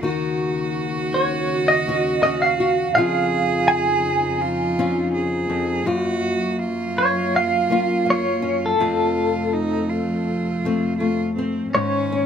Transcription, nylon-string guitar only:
0.03 D#3 F#4
1.88 C#4 F#4
2.25 C#4
2.60 F#4
2.95 F2 F3 C4 C#4 F4
4.79 C4 C#4 F4
5.50 F2
5.86 F#2 F4
7.70 A#3 C#4 F4
8.06 A#3
8.42 C#4
8.80 F2 C4
10.65 A3 C4
11.00 A3
11.38 C4
11.74 G#2
12.12 C#4

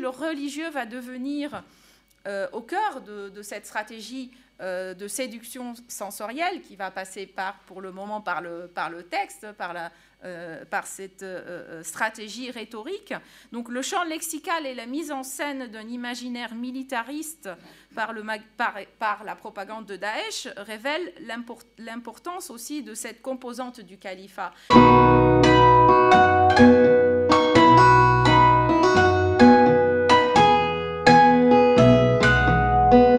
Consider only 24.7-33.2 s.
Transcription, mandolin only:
24.70 B5
25.44 B5
26.11 F#5
26.50 G5
26.56 G#5
27.32 C#6
27.55 B5
28.25 B5
28.97 F#5
29.39 G#5
30.09 B5
30.36 G#5
31.07 G#5
31.78 E5
32.23 F#5

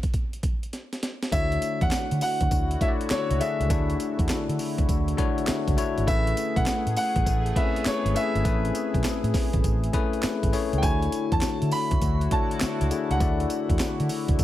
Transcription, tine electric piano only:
1.32 A3 D4 E4 F#4 C#5
2.81 A3 D4 E4 F#4 C#5
2.88 D5
3.40 A3 D4 E4 F#4 G#4
3.69 A3 D4 E4 F#4 A4
5.17 A3 D4 E4 F#4 C#5
5.77 A3 D4 E4 F#4 C#5
6.07 A3 C#4 E4 G#4 B4
7.56 A3 C4 E4 G#4 B4
7.62 C#4
8.14 A3 C#4 E4 G#4 B4
8.44 A3 C4 E4 G#4 B4
8.51 C#4
9.93 A3 C#4 E4 G#4 B4
10.52 A3 C#4 E4 G#4 C#5
10.82 A3 D4 E4 F#4 C#5
12.31 A3 D4 E4 F#4 C#5
12.90 A3 D4 E4 F#4 G#4
13.20 A3 D4 E4 F#4 D5

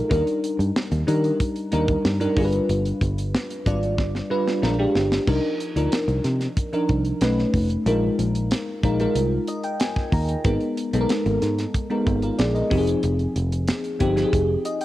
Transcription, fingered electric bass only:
0.11 D#2
0.59 G2
0.91 D#2
1.08 D#3
1.73 D#2
2.05 G2
2.37 G1
2.69 G1
3.01 G1
3.66 G#1
3.98 G1
4.63 A#1
4.95 G1
5.28 C2
5.76 D2
6.08 C2
6.24 C3
6.89 C2
7.21 B1
7.53 F1
7.86 A#1
8.19 A#1
8.83 A#1
9.15 C2
10.12 D#2
10.45 G#1
10.93 B1
11.26 G#1
11.42 G#2
12.07 G#1
12.39 A#1
12.71 F1
13.04 F1
13.36 F1
14.01 G1
14.33 F1

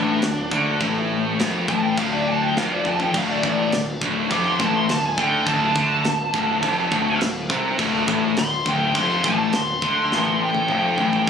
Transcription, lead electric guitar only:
Already playing: D4
1.69 A5
1.82 G5
1.98 F5
2.13 D5
2.27 A5
2.42 G5
2.57 F5
2.72 D5
2.87 A5
3.02 G5
3.17 F5
3.31 D5
3.45 D5
4.32 D6
4.46 C6
4.61 A5
4.76 C6
4.90 A5
5.05 G#5
5.19 G5
5.47 A5
8.39 C6
8.68 G5
8.95 C6
9.26 A5
9.55 C6
10.43 G5

